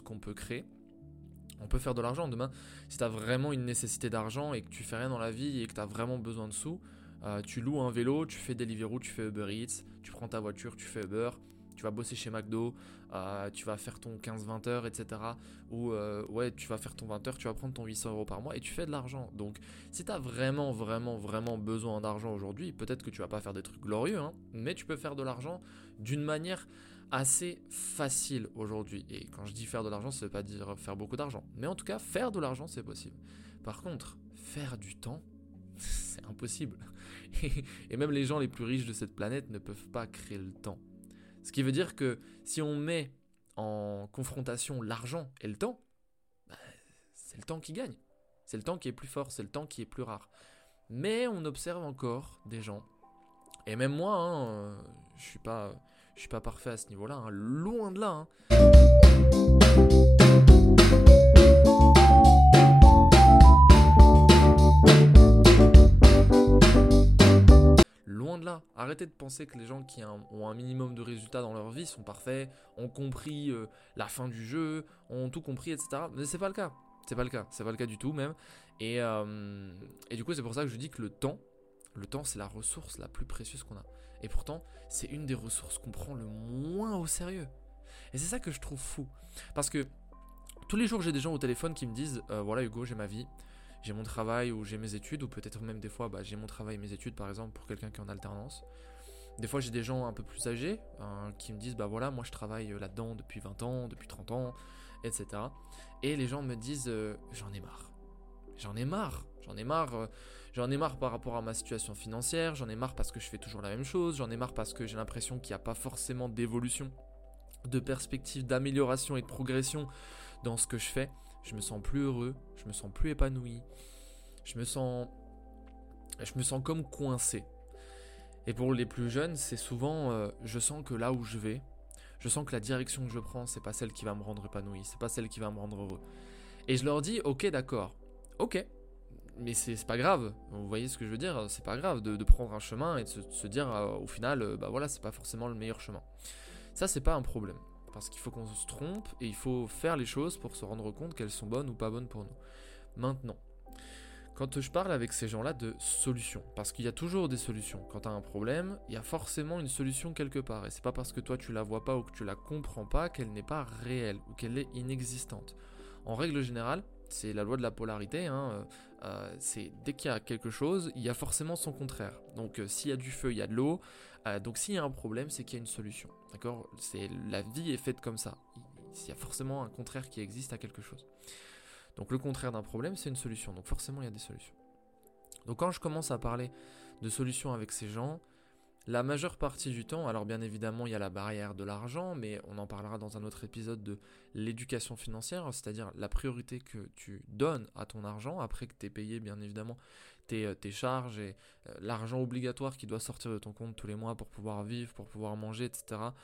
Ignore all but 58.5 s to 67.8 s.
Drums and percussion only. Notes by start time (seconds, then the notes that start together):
58.59 closed hi-hat
58.73 kick, closed hi-hat, tambourine
59.03 kick, snare, closed hi-hat, tambourine
59.32 closed hi-hat, tambourine
59.60 snare, closed hi-hat, tambourine
59.90 closed hi-hat, tambourine
60.18 snare, closed hi-hat, tambourine
60.47 kick, closed hi-hat, tambourine
60.77 snare, closed hi-hat, tambourine
61.06 kick, closed hi-hat, tambourine
61.36 kick, snare, closed hi-hat, tambourine
61.65 closed hi-hat, tambourine
61.80 closed hi-hat
61.95 snare, closed hi-hat, tambourine
62.24 closed hi-hat, tambourine
62.52 snare, closed hi-hat, tambourine
62.82 kick, closed hi-hat, tambourine
63.12 snare, closed hi-hat, tambourine
63.40 kick, closed hi-hat, tambourine
63.70 kick, snare, closed hi-hat, tambourine
63.99 kick, closed hi-hat, tambourine
64.15 closed hi-hat
64.29 snare, closed hi-hat, tambourine
64.58 closed hi-hat, tambourine
64.86 snare, closed hi-hat, tambourine
65.15 kick, closed hi-hat, tambourine
65.44 snare, closed hi-hat, tambourine
65.60 closed hi-hat
65.74 kick, closed hi-hat, tambourine
66.03 kick, snare, closed hi-hat, tambourine
66.32 closed hi-hat, tambourine
66.61 snare, closed hi-hat, tambourine
66.90 closed hi-hat, tambourine
67.19 snare, closed hi-hat, tambourine
67.48 kick, closed hi-hat, tambourine
67.77 snare, closed hi-hat, tambourine